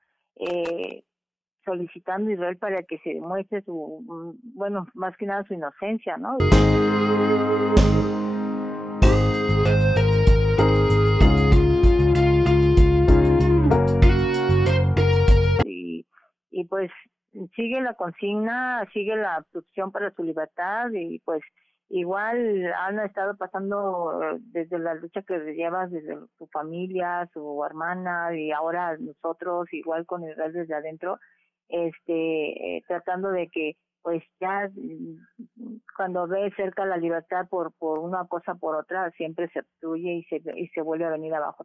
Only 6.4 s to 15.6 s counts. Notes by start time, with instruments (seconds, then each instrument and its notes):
Already playing: upright piano A#3 D#4 F#4 A#4, steel-string acoustic guitar D#4 F#4 A#4, lead electric guitar G#4
6.51 picked electric bass G#1, steel-string acoustic guitar G#2 D#3 G#3 C4 D#4 C5, upright piano G#2 D#3 C4 D#4 G#4 C5, analog synth pad G#3 C4 D#4, kick, snare, crash
7.76 picked electric bass G#1, steel-string acoustic guitar G#2 D#3 G#3 C4 D#4 C5, kick, snare, crash
9.02 picked electric bass G#1, upright piano G#2 D#3 C4 D#4 G#4 C5, lead electric guitar G#4, kick, crash
9.34 closed hi-hat
9.49 picked electric bass G#1, closed hi-hat
9.65 picked electric bass G#1, lead electric guitar C5, closed hi-hat
9.80 closed hi-hat
9.96 picked electric bass G#1, lead electric guitar A#4, closed hi-hat
10.12 closed hi-hat
10.27 picked electric bass G#1, kick, closed hi-hat
10.58 picked electric bass G#1, upright piano C4 D#4 G#4 A#4, lead electric guitar G#4, closed hi-hat
10.75 closed hi-hat
10.90 picked electric bass G#1, closed hi-hat
11.06 closed hi-hat
11.20 picked electric bass C#2, upright piano G#2 C#4 D#4 F4 G#4, lead electric guitar G#4, kick, closed hi-hat
11.37 closed hi-hat
11.52 lead electric guitar F4, kick, closed hi-hat
11.83 kick, closed hi-hat
11.99 picked electric bass C#2, closed hi-hat
12.14 picked electric bass C#2, lead electric guitar F4, closed hi-hat
12.46 picked electric bass C#2, lead electric guitar F4, closed hi-hat
12.62 closed hi-hat
12.77 picked electric bass C#2, kick, closed hi-hat
13.08 picked electric bass C#2, upright piano C#4 D#4 F4 G#4, kick, closed hi-hat
13.25 closed hi-hat
13.40 picked electric bass C#2, closed hi-hat
13.70 picked electric bass F#1, upright piano C#3 A#3 C#4 F#4 A#4, closed hi-hat
13.87 closed hi-hat
14.02 lead electric guitar F#4, kick, closed hi-hat
14.18 closed hi-hat
14.34 closed hi-hat
14.49 picked electric bass F#1, closed hi-hat
14.65 picked electric bass F#1, lead electric guitar C5, closed hi-hat
14.96 picked electric bass F#1, lead electric guitar A#4, closed hi-hat
15.13 closed hi-hat
15.28 picked electric bass F#1, kick, closed hi-hat
15.43 closed hi-hat
15.59 picked electric bass F#1, upright piano A#3 C#4 F#4 A#4, closed hi-hat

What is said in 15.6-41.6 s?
y y pues sigue la consigna, sigue la obstrucción para su libertad y pues igual han estado pasando eh, desde la lucha que llevas desde su familia, su hermana y ahora nosotros igual con el desde adentro, este eh, tratando de que pues ya mm, cuando ve cerca la libertad por por una cosa por otra siempre se obstruye y se y se vuelve a venir abajo